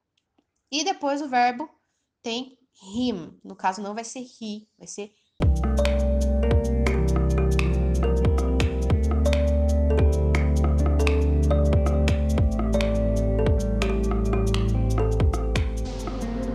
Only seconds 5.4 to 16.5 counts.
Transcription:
Already playing: E3 D4 G5
5.42 C2 C3, kick
5.56 D5, shaker
5.63 A3 C4, cross-stick
5.78 D5, shaker
5.85 finger snap
5.99 shaker
6.21 shaker
6.43 A#3 A#4
6.51 kick
6.65 shaker
6.86 G4, finger snap, cross-stick, shaker
6.94 G4
6.98 E3
7.08 shaker
7.16 cross-stick
7.30 shaker
7.38 G4, cross-stick
7.52 shaker
7.59 finger snap
7.65 F3
7.71 A#3, shaker
7.76 C4
7.95 shaker
8.03 A#4, cross-stick
8.17 shaker
8.23 C4, kick
8.27 E4
8.38 cross-stick, shaker
8.60 finger snap, kick, shaker
8.82 shaker
8.90 D2 D3 A3, kick
9.02 A3, shaker
9.11 cross-stick
9.25 D5, shaker
9.33 G4, finger snap
9.47 shaker
9.58 F3
9.69 shaker
9.90 A4
9.98 C4 G4 E5, kick
10.05 E4
10.13 shaker
10.35 finger snap, cross-stick, shaker
10.56 shaker
10.64 cross-stick
10.78 D4, shaker
10.86 cross-stick
10.99 A4, shaker
11.07 A4, finger snap
11.21 shaker
11.43 shaker
11.51 D5, cross-stick
11.65 shaker
11.73 C4, kick
11.86 cross-stick, shaker
12.08 finger snap, kick, shaker
12.30 shaker
12.38 A1 A2, kick
12.52 shaker
12.59 cross-stick
12.73 A3 D5, shaker
12.79 C4 D5, finger snap
12.95 shaker
13.17 shaker
13.39 A4
13.46 kick
13.58 G3, shaker
13.82 G4, finger snap, cross-stick, shaker
13.90 G4
14.04 shaker
14.11 cross-stick
14.25 shaker
14.33 G4, cross-stick
14.47 shaker
14.54 finger snap
14.68 shaker
14.75 C4
14.90 shaker
14.98 A4, cross-stick
15.12 shaker
15.20 kick
15.34 cross-stick, shaker
15.56 finger snap, kick, shaker
15.77 shaker
15.85 G1 G3 C4 C5, downlifter
15.99 shaker
16.07 D4, cross-stick
16.21 A#3, shaker
16.26 A4
16.43 shaker

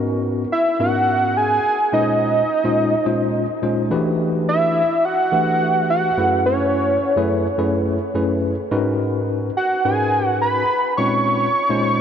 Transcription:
Already playing: G#2 B3 C#4 D#4 F#4 A#4
0.52 E5
0.80 G#2 B3 C#4 D#4 F#4 A#4 F#5
1.37 G#5
1.92 A#2 G#3 C#4 D#4 F4 B4 D#5
2.00 C5
2.64 A#2 G#3 C#4 D#4 F4 C5
3.05 A#2 G#3 C#4 D#4 F4 C5
3.62 A#2 G#3 C#4 D#4 F4 C5
3.91 E3 A3 D4 F#4 G4 B4
4.49 E5
5.05 F#5
5.32 E3 A3 D4 F#4 G4 B4
5.90 F#5
6.17 F#2 A3 C#4 E4 G#4 B4
6.46 C#5
7.17 F#2 A3 C#4 E4 G#4 B4
7.58 F#2 A3 C#4 E4 G#4 B4
8.14 F#2 A3 C#4 E4 G#4 B4
8.71 G#2 C#4 D#4 F#4 A#4 B4
9.57 F#5
9.85 G#2 C#4 D#4 F#4 A#4 B4 G#5
10.26 F#5
10.42 B5
10.97 A#2 G#3 C4 C#4 D#4 F4 C#6
11.69 A#2 G#3 C#4 D#4 F4 C5

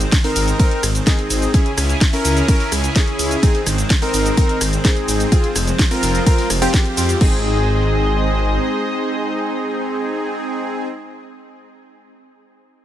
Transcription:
Already playing: D#3 G#3 C4
0.00 closed hi-hat, shaker
0.12 kick, snare, closed hi-hat, shaker
0.24 C4 D#4 A#4, open hi-hat
0.36 G#1, open hi-hat, ride, shaker
0.48 closed hi-hat, shaker
0.60 C4 D#4 A#4, kick, closed hi-hat, shaker
0.71 closed hi-hat
0.83 G#1, cross-stick, open hi-hat, ride, shaker
0.95 closed hi-hat, shaker
1.07 C4 D#4 G#4, kick, snare, closed hi-hat, shaker
1.19 closed hi-hat
1.30 G#1, open hi-hat, ride, shaker
1.42 closed hi-hat, shaker
1.54 C#3 C#4 E4 G#4, kick, closed hi-hat, shaker
1.66 closed hi-hat
1.78 C#2, cross-stick, open hi-hat, ride, shaker
1.89 closed hi-hat, shaker
2.01 kick, snare, closed hi-hat, shaker
2.13 C#4 E4 A#4, open hi-hat
2.25 C#2, open hi-hat, ride, shaker
2.37 closed hi-hat, shaker
2.48 C#4 E4 A#4, kick, closed hi-hat, shaker
2.60 open hi-hat
2.72 C#2, cross-stick, open hi-hat, ride, shaker
2.84 closed hi-hat, shaker
2.96 C#4 E4 G#4, kick, snare, closed hi-hat, shaker
3.07 closed hi-hat
3.19 C#2, open hi-hat, ride, shaker
3.31 closed hi-hat, shaker
3.43 D#3 G#3 C4 D#4 G#4, kick, closed hi-hat, shaker
3.55 closed hi-hat
3.67 G#1, cross-stick, open hi-hat, ride, shaker
3.78 closed hi-hat, shaker
3.90 kick, snare, closed hi-hat, shaker
4.02 C4 D#4 A#4, open hi-hat
4.14 G#1, open hi-hat, ride, shaker
4.26 closed hi-hat, shaker
4.37 C4 D#4 A#4, kick, closed hi-hat, shaker
4.49 closed hi-hat
4.61 G#1, cross-stick, open hi-hat, ride, shaker
4.73 closed hi-hat, shaker
4.85 C4 D#4 G#4, kick, snare, closed hi-hat, shaker
4.97 closed hi-hat
5.08 G#1, open hi-hat, ride, shaker
5.20 closed hi-hat, shaker
5.32 F3 G#3 C4 F4 G#4, kick, closed hi-hat, shaker
5.44 closed hi-hat
5.56 F1, cross-stick, open hi-hat, ride, shaker
5.67 closed hi-hat, shaker
5.79 kick, snare, closed hi-hat, shaker
5.91 C4 F4 A#4, open hi-hat
6.03 F1, open hi-hat, ride, shaker
6.15 closed hi-hat, shaker
6.26 C4 F4 A#4, kick, closed hi-hat, shaker
6.38 open hi-hat
6.50 F1, cross-stick, open hi-hat, ride, shaker
6.62 C4 F4 G4, closed hi-hat, shaker
6.74 kick, snare, closed hi-hat, shaker
6.86 closed hi-hat
6.97 F2, open hi-hat, ride, shaker
7.09 closed hi-hat, shaker
7.21 G#1 G#3 C4 D#4 G#4 C5 D#5, kick, crash

